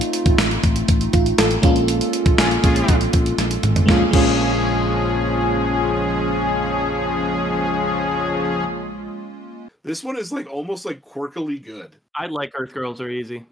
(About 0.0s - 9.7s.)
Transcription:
Already playing: A3 C4 D#4 F4
0.01 closed hi-hat
0.13 closed hi-hat
0.26 A1, kick, closed hi-hat
0.38 A1, snare, closed hi-hat
0.51 closed hi-hat
0.63 A1, kick, closed hi-hat
0.76 closed hi-hat
0.88 A1, kick, closed hi-hat
1.01 closed hi-hat
1.13 A1 F4, kick, closed hi-hat
1.26 closed hi-hat
1.38 A1 F4 A4, snare, closed hi-hat
1.51 closed hi-hat
1.62 A#1 G#3 A#3 C#4 F4, kick, closed hi-hat
1.76 closed hi-hat
1.88 closed hi-hat
2.01 closed hi-hat
2.13 closed hi-hat
2.26 A#1, kick, closed hi-hat
2.38 A#1 C#4 F4 G#4, snare, closed hi-hat
2.51 closed hi-hat
2.63 A#1 C#4 F4 G#4, kick, closed hi-hat
2.76 closed hi-hat
2.88 A#1, kick, closed hi-hat
3.01 closed hi-hat
3.13 A#1, kick, closed hi-hat
3.26 closed hi-hat
3.38 A#1, snare, closed hi-hat
3.51 closed hi-hat
3.63 G#1, closed hi-hat, mid tom
3.76 closed hi-hat, floor tom
3.86 A#1 F3 G#3 A#3 C#4 G#4, kick, snare
3.91 F4
4.11 A#1 F3 G#3 A#3 C#4 G#4, kick, crash
4.16 F4

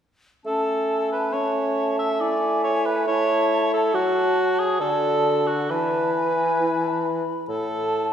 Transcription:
0.44 A3 C#4 A4 A5
1.12 B4
1.33 C#4 C#5 A5
1.99 E5
2.20 E4 D5 G#5
2.63 C#5
2.86 B4
3.07 E4 C#5 A5
3.74 A4
3.94 F#3 F#4 A5
4.59 G#4
4.80 D3 F#4 A4 A5
5.47 F#4
5.70 E3 E4 B4 A5
6.17 G#5
6.60 E4
6.83 A5
7.05 B5
7.48 A2 E4 A4 A5

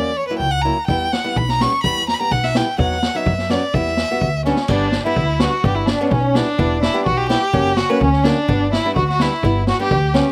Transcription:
Already playing: E2 F#3 A#3 C#4 D5
0.17 C#5
0.28 F#3 A#3 E4 B4
0.38 C#2 G5
0.51 F#5
0.62 F#3 A#3 E4 A#5
0.87 E2 G3 B3 E4 G5, kick, snare
1.12 F#5, snare
1.24 G3 B3 E4
1.36 B1 B5, kick
1.49 A#5, snare
1.61 G3 B3 C#4 C#6, snare
1.83 E2 G3 B3 E4 B5, kick
1.97 snare
2.08 A#5, snare
2.14 B5
2.19 G3 B3 G4 A#5
2.31 B1 F#5, kick, snare
2.43 E5, snare
2.55 G3 B3 E4 G5, snare
2.78 E2 F#3 B3 D#4 F#5, kick
2.91 snare
3.03 snare
3.15 F#3 B3 D#4 E5
3.26 F#2, kick
3.38 snare
3.50 F#3 B3 C#4 D5, snare
3.74 E2 G3 B3 E4 E5, kick
3.86 snare
3.97 snare
4.11 G3 B3 F#4
4.21 D2, kick
4.45 G3 B3 C#4 D4, snare
4.56 snare
4.68 G1 G3 B3 D4, kick, crash
4.92 snare
5.05 G3 B3 E4
5.16 D2, kick
5.39 G3 B3 D4 F#4, snare
5.64 G1 G3 B3 D4 G4, kick
5.75 E4
5.86 D4, snare
6.01 G3 B3 C#4
6.10 B1 C#4, kick
6.34 G3 B3 D4 E4, snare
6.58 E1 G3 B3 D4 E4, kick
6.82 E4, snare
6.94 G3 B3 G4
7.05 B1 F#4, kick
7.17 G4
7.28 G3 B3 E4 G4, snare
7.53 F#1 F#3 A#3 C#4, kick
7.65 snare
7.77 F#4, snare
7.89 F#3 A#3 C#4 B4
8.01 D2 C#4, kick
8.13 snare
8.24 F#3 A#3 C#4 D4, snare
8.48 G1 G3 B3 D4, kick
8.72 E4, snare
8.85 G3 B3 D4
8.96 D2 F#4, kick
9.09 F#4, snare
9.20 G3 B3 D4 E4, snare
9.43 G1 G3 B3 E4, kick
9.67 F#4, snare
9.79 G3 B3 D4 G4
9.91 D2, kick
10.14 G3 B3 C#4, snare

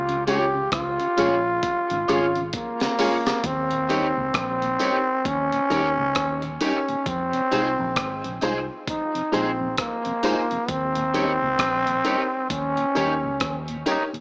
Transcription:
Already playing: C#2 F4
0.09 C#3, closed hi-hat
0.27 G#3 C#4 F4 G4 G#4 C#5, closed hi-hat, tambourine
0.55 C#3
0.72 C#2 F4, kick, cross-stick, closed hi-hat, high woodblock
1.00 C#3, closed hi-hat
1.17 A#1 G#3 C#4 F4 G#4 C#5, closed hi-hat, tambourine
1.63 kick, closed hi-hat
1.90 G#1 C#3, closed hi-hat
2.08 G#1 G#3 C#4 F4 G#4 C#5, closed hi-hat, tambourine, high woodblock
2.35 C#3, closed hi-hat
2.53 A#3, kick, closed hi-hat
2.80 C#3, snare, closed hi-hat
2.98 G#3 C#4 F4 G#4 C#5, open hi-hat, tambourine
3.26 C#3 G#4 C#5, snare, closed hi-hat, high woodblock
3.44 D#2 C4, kick, closed hi-hat
3.71 D#2 A#2, closed hi-hat
3.89 G3 C#4 D#4 G4 A#4 C#5, closed hi-hat, tambourine
4.17 C#2 D#2 A#2
4.34 A#1 C4, kick, cross-stick, closed hi-hat, high woodblock
4.62 D#2 A#2, closed hi-hat
4.79 G3 C#4 D#4 G4 A#4 C#5, closed hi-hat, tambourine
5.25 D#2 C#4, kick, closed hi-hat
5.52 D#2 A#2, closed hi-hat
5.70 D#2 G3 C#4 D#4 G4 A#4 C#5, closed hi-hat, tambourine
5.97 C#2 D#2 A#2
6.15 D#2, kick, cross-stick, closed hi-hat
6.42 D#2 A#2, closed hi-hat
6.61 G3 C#4 D#4 G4 A#4 C#5, closed hi-hat, tambourine
6.88 D#2 A#2, closed hi-hat
7.06 F2 C4, kick, closed hi-hat
7.33 F2 C3, closed hi-hat
7.51 C2 G#3 D#4 F4 G#4 C5, closed hi-hat, tambourine
7.78 A#1 F2 C3
7.96 G#1, kick, cross-stick, closed hi-hat, high woodblock
8.24 A#1 F2 C3, closed hi-hat
8.41 C2 G#3 D#4 F4 G#4 C5, closed hi-hat, tambourine
8.88 D#4, kick, closed hi-hat
9.15 F2 C3, closed hi-hat
9.32 A#1 G#3 C4 D#4 F4 G#4 C5, closed hi-hat, tambourine
9.60 F2 C3
9.77 A#3, kick, cross-stick, closed hi-hat
10.05 F2 C3, closed hi-hat
10.23 G#3 D#4 F4 G#4 C5, closed hi-hat, tambourine
10.51 F2 C3, closed hi-hat
10.68 D#2 C4, kick, closed hi-hat
10.95 D#2 A#2, closed hi-hat
11.14 G3 C#4 D#4 G4 A#4 C#5, closed hi-hat, tambourine
11.42 C#2 D#2 A#2
11.59 A#1, kick, cross-stick, closed hi-hat, high woodblock
11.87 D#2 A#2, closed hi-hat
12.04 G3 C#4 D#4 G4 A#4 C#5, closed hi-hat, tambourine
12.50 D#2 C#4, kick, closed hi-hat
12.77 D#2 A#2, closed hi-hat
12.95 D#2 G3 C#4 D#4 G4 A#4 C#5, closed hi-hat, tambourine
13.23 C#2 D#2 A#2
13.40 D#2, kick, cross-stick, closed hi-hat
13.68 D#2 A#2, closed hi-hat
13.86 G3 C#4 D#4 G4 A#4 C#5, closed hi-hat, tambourine
14.13 D#2 A#2, closed hi-hat

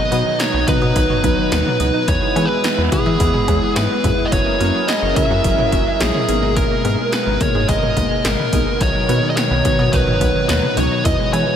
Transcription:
Already playing: B2 F#3 D#4 D#5
0.12 B2 F#3 B3 D#4 F#4 B4, closed hi-hat
0.26 D#3
0.40 D#3 C#5, snare, closed hi-hat
0.54 B1 B3
0.68 F#3 B3 D#4 F#4 B4, kick, closed hi-hat, mid tom
0.82 B2 D#5
0.96 B1 D#3, kick, closed hi-hat
1.10 F#3, mid tom
1.24 B1 F#3 B3 D#4 F#4 B4, kick, closed hi-hat
1.38 D#3
1.52 D#2 D#3 B4, snare, closed hi-hat
1.66 B3, mid tom
1.80 C#2 F#3 B3 D#4 F#4 B4 D#5, closed hi-hat
1.94 D#4
2.08 E2 E3 G#3 B3 E4 C#5, kick, closed hi-hat
2.22 G#3
2.36 E3 G#3 B3 E4 G#4 B4, closed hi-hat, cowbell
2.45 B4
2.50 E3
2.64 E3, snare, closed hi-hat
2.78 E2 B3
2.92 G#3 B3 E4 G#4 B4, kick, closed hi-hat, mid tom
3.06 E3 E5
3.20 E2 E3, kick, closed hi-hat
3.34 G#3, mid tom
3.48 E2 G#3 B3 E4 G#4 C#5, kick, closed hi-hat, cowbell
3.62 E3
3.76 G#2 E3 B4, snare, closed hi-hat
3.90 B3
4.04 F#2 G#3 B3 E4 G#4 B4 E5, kick, closed hi-hat, mid tom
4.18 E4
4.25 D#5
4.32 F#1 F#3 C#4 E4 G#4 A#4 C#5, kick, closed hi-hat
4.46 A#3
4.60 F#2 A#3 C#4 E4 F#4 A#4, closed hi-hat
4.74 F#3
4.88 F#3 D#5, snare, closed hi-hat
5.02 F#1 C#4
5.16 A#3 C#4 E4 F#4 A#4 E5, kick, closed hi-hat, mid tom
5.30 F#2 F#4
5.44 F#1 F#3, kick, closed hi-hat
5.58 A#3, mid tom
5.72 F#1 A#3 C#4 E4 F#4 A#4, kick, closed hi-hat
5.87 F#3
6.00 A#1 F#3 G#4, snare, closed hi-hat
6.14 C#4, mid tom
6.28 G#1 B2 G#3 A#3 B3 D#4 G#4 A#4, closed hi-hat
6.42 D#4
6.57 G#3 A#4, kick, closed hi-hat
6.71 A#3
6.84 G#2 A#3 B3 D#4 G#4 A#4, closed hi-hat
6.99 G#3
7.12 G#3 B4, snare, closed hi-hat
7.27 G#1 B3
7.41 A#3 B3 D#4 G#4 A#4 C#5, kick, closed hi-hat, mid tom
7.55 G#2 G#4
7.69 G#1 G#3 D#5, kick, closed hi-hat
7.83 A#3, mid tom
7.97 G#1 A#3 B3 D#4 G#4 A#4, kick, closed hi-hat
8.11 G#3
8.25 G#1 G#3 A#4, snare, closed hi-hat
8.38 B3, mid tom
8.53 B1 A#3 B3 D#4 G#4 A#4, kick, closed hi-hat
8.67 D#4
8.81 B1 D#3 F#3 C#5, kick, closed hi-hat
8.95 F#3
9.09 B2 F#3 B3 D#4 F#4 B4, closed hi-hat
9.23 D#3
9.30 D#5
9.37 D#3 C#5, snare, closed hi-hat
9.51 B1 B3
9.65 F#3 B3 D#4 F#4 B4, kick, closed hi-hat, mid tom
9.79 B2 D#5
9.93 B1 D#3 B4, kick, closed hi-hat
10.07 F#3, mid tom
10.21 B1 F#3 B3 D#4 F#4 B4, kick, closed hi-hat
10.35 D#3
10.49 D#2 D#3 B4, snare, closed hi-hat
10.63 B3, mid tom
10.77 C#2 F#3 B3 D#4 F#4 B4 C#5 D#5, closed hi-hat
10.91 D#4
11.05 E2 E3 G#3 D#5, kick, closed hi-hat
11.19 G#3
11.33 E3 G#3 B3 E4 G#4 B4 C#5, closed hi-hat, cowbell
11.47 E3

